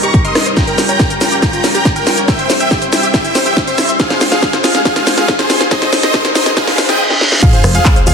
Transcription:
Already playing: G3 C4 D#4 A#4
0.03 G4 A#5 C#6, closed hi-hat
0.14 G4, kick, closed hi-hat
0.24 A#4 D#5 C6, closed hi-hat
0.35 D#4, cross-stick, snare, open hi-hat
0.46 C5, closed hi-hat
0.57 C#4 F4 G5 A#5, kick, snare, closed hi-hat, riser, shaker
0.67 A#4, closed hi-hat
0.78 A#4, snare, open hi-hat, shaker
0.89 C#5 G5 A#5, closed hi-hat, shaker
1.00 G4, kick, snare, closed hi-hat, shaker
1.10 A#4, closed hi-hat, shaker
1.21 F4 G5 A#5, snare, open hi-hat, shaker
1.32 G4, closed hi-hat, shaker
1.42 F4 G5 A#5, kick, snare, closed hi-hat, shaker
1.53 F4, closed hi-hat, shaker
1.64 A#4, snare, open hi-hat, shaker
1.75 G4 G5 A#5, closed hi-hat, shaker
1.85 G4, kick, snare, closed hi-hat, shaker
1.96 A#4 G5, closed hi-hat, shaker
2.07 F4, snare, open hi-hat, shaker
2.17 C#5, closed hi-hat, shaker
2.28 C4 E4 C5 E5 G5, kick, snare, closed hi-hat, shaker
2.39 C5, closed hi-hat
2.50 C5, snare, open hi-hat, shaker
2.60 E5 G5, closed hi-hat, shaker
2.71 G4, kick, snare, closed hi-hat, shaker
2.82 C5, closed hi-hat, shaker
2.92 E4 E5 G5, snare, open hi-hat, shaker
3.03 G4, closed hi-hat, shaker
3.14 E4 E5 G5, kick, snare, closed hi-hat, shaker
3.25 E4, closed hi-hat, shaker
3.35 C5, snare, open hi-hat, shaker
3.46 G4 E5 G5, closed hi-hat, shaker
3.57 G4, kick, snare, closed hi-hat, shaker
3.67 C5 E5, closed hi-hat, shaker
3.78 E4, snare, open hi-hat, shaker
3.89 E5, closed hi-hat, shaker
4.00 G#3 F4 G#4 F5, kick, snare, closed hi-hat, shaker
4.10 C5, snare, closed hi-hat
4.21 C5, snare, open hi-hat, shaker
4.32 G#4 F5, snare, closed hi-hat, shaker
4.42 G#4, kick, snare, closed hi-hat, shaker
4.53 C5, snare, closed hi-hat, shaker
4.64 F4 G#4 F5, snare, open hi-hat, shaker
4.75 G#4, snare, closed hi-hat, shaker
4.85 F4 G#4 F5, kick, snare, closed hi-hat, shaker
4.96 F4, snare, closed hi-hat, shaker
5.07 C5, snare, open hi-hat, shaker
5.17 G#4 F5, snare, closed hi-hat, shaker
5.28 G#4, kick, snare, closed hi-hat, shaker
5.39 G#4 C5, snare, closed hi-hat, shaker
5.50 F4, snare, open hi-hat, shaker
5.60 F5, snare, closed hi-hat, shaker
5.71 D#4 C5 D#5, kick, snare, closed hi-hat, shaker
5.82 C5, snare, closed hi-hat
5.93 C5, snare, open hi-hat, shaker
6.03 C5 D#5, snare, closed hi-hat, shaker
6.14 G#4, kick, snare, closed hi-hat, shaker
6.25 C5, snare, closed hi-hat, shaker
6.35 D#4 C5 D#5, snare, open hi-hat, shaker
6.46 G#4, snare, closed hi-hat, shaker
6.57 D#4 G#4 F5, kick, snare, closed hi-hat, reverse cymbal, shaker
6.67 D#4, snare, open hi-hat, shaker
6.78 C5, snare, open hi-hat, shaker
6.89 G#4 D#5 G5, snare, closed hi-hat, shaker
7.10 snare
7.21 snare
7.32 snare
7.42 G#3 C4 F4 G#4 C5 F5, kick, closed hi-hat, crash, sub drop, shaker
7.53 C5, closed hi-hat
7.64 F1 C5, cross-stick, open hi-hat, shaker
7.75 G#4 F5, closed hi-hat, shaker
7.85 G#4, kick, clap, closed hi-hat, shaker
7.96 C5, closed hi-hat, shaker
8.07 D#1 F4 G#4 F5, open hi-hat, shaker

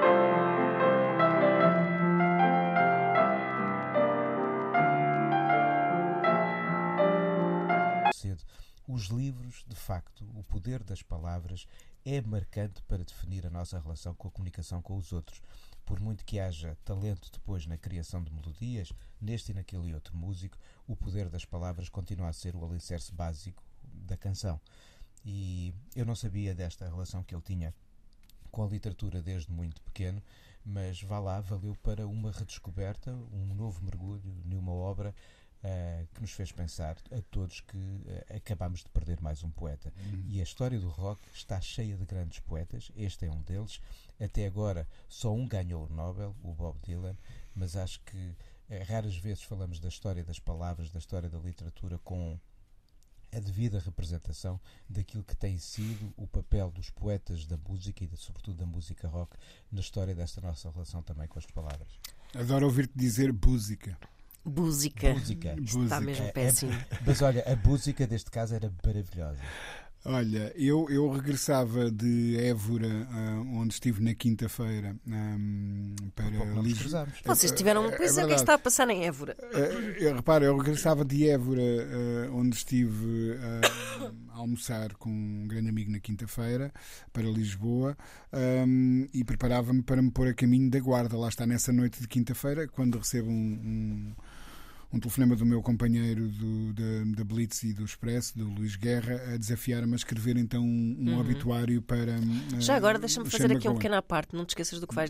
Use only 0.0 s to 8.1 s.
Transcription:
0.02 C2 F4 A4 C5
0.30 F3
0.57 A3 C4
0.80 C2 C5
1.09 E3
1.19 E5
1.36 G3 C4
1.41 D5
1.59 F2 E5
2.02 F3
2.20 F5
2.39 A3 C4 G5
2.76 C3 F5
3.15 C2 E5
3.58 G2
3.94 A#3 D4 D5
4.36 C3
4.74 D2 F5
5.14 A2
5.32 G5
5.49 A3 D4 F5
5.89 F3
6.24 A#1 E5
6.64 F2
6.98 G3 D4 D5
7.36 F3
7.69 B1 F5
8.05 B2 G#5

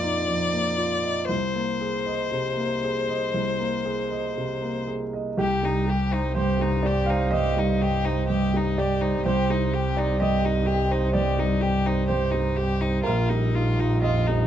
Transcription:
Already playing: F2 A#3 F4 D5 D#5
0.04 D#4
0.28 F2
0.53 A#3
0.78 F4
1.03 D#5
1.29 C2 C5
1.55 A#3
1.81 G#4
2.06 D#5
2.31 C3
2.57 A#3
2.84 G#4
3.08 D#5
3.34 C2
3.59 A#3
3.85 G#4
4.11 D#5
4.37 C3
4.62 A#3
4.88 G#4
5.13 D#5
5.37 C2 G4
5.63 G3 D#4
5.87 G4
6.11 D#4 C5
6.35 G2 G4 C5
6.59 G3 D#4
6.83 G4 D5
7.06 D#4 C5 F5
7.31 G2 G4 D#5
7.57 G3 D#4
7.81 G4
8.05 D#4 C5
8.28 G2 G4
8.54 G3 D#4
8.78 G4 D5
9.01 D#4 C5
9.25 C2 G4 C5
9.50 G3 D#4
9.74 G4
9.97 D#4 C5 D5
10.20 G2 G4 D#5
10.45 G3 D#4
10.66 G4
10.91 D#4 C5
11.13 G2 G4 D5
11.38 G3 D#4
11.61 G4
11.86 D#4 C5
12.08 G2 G4 C5
12.31 G3 D#4
12.57 G4
12.81 D#4 C5
13.04 A#1 F4 A#4
13.29 G3 D#4
13.55 D#4 F4
13.79 D#4 F4
14.02 F2 F4 D#5
14.27 G3 D#4

